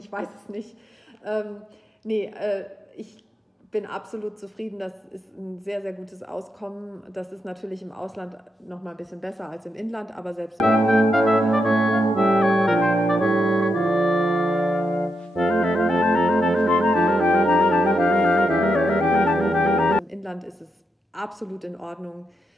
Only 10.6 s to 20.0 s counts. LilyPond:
<<
  \new Staff \with { instrumentName = "Flute" } { \time 3/4 \key d \minor \tempo 4 = 115 g''4 cis''4 e''8 f''8 | g''2 e''4 | f''2~ f''8 r8 | \key f \major f''8 e''16 f''16 a''8 bes''8 a''8 c'''16 bes''16 |
a''8 g''8 bes''8 a''16 g''16 f''4 | e''8 cis''16 e''16 g''8 a''8 g''8 bes''16 a''16 | }
  \new Staff \with { instrumentName = "Oboe" } { \time 3/4 \key d \minor e''8 g''8 f''16 e''8 d''16 cis''8. r16 | e''8 cis''8 bes'16 c''8 d''16 cis''8. cis''16 | d''2 r4 | \key f \major a'16 c''16 a'16 c''16 a'16 c''16 a'16 c''16 a'16 c''16 a'16 c''16 |
g'16 bes'16 g'16 bes'16 g'16 bes'16 g'16 bes'16 g'16 bes'16 g'16 bes'16 | g'16 bes'16 g'16 bes'16 g'16 bes'16 g'16 bes'16 g'16 bes'16 g'16 bes'16 | }
  \new Staff \with { instrumentName = "Clarinet" } { \time 3/4 \key d \minor cis'8 cis'8 cis'8 cis'8 cis'8 cis'8 | cis'4 d'4 e'4 | f'2~ f'8 r8 | \key f \major c'16 f'16 c'16 f'16 c'16 f'16 c'16 f'16 c'16 f'16 c'16 f'16 |
d'16 f'16 d'16 f'16 d'16 f'16 d'16 f'16 d'16 f'16 d'16 f'16 | cis'16 bes16 cis'16 bes16 cis'16 bes16 cis'16 bes16 cis'16 bes16 cis'16 bes16 | }
  \new Staff \with { instrumentName = "French horn" } { \clef bass \time 3/4 \key d \minor a8 a8 a8 a8 a8 a8 | g4 f4 g4 | f2~ f8 r8 | \key f \major f16 a16 f16 a16 f16 a16 f16 a16 f16 a16 f16 a16 |
f16 g16 f16 g16 f16 g16 f16 g16 f16 g16 f16 g16 | e16 g16 e16 g16 e16 g16 e16 g16 e16 g16 e16 g16 | }
  \new Staff \with { instrumentName = "Bassoon" } { \clef bass \time 3/4 \key d \minor a,4 a,4 a,4 | a,4 bes,4 a,4 | d2~ d8 r8 | \key f \major f,2.~ |
f,2. | e,2. | }
>>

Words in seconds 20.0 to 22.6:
im Inland ist es absolut in Ordnung.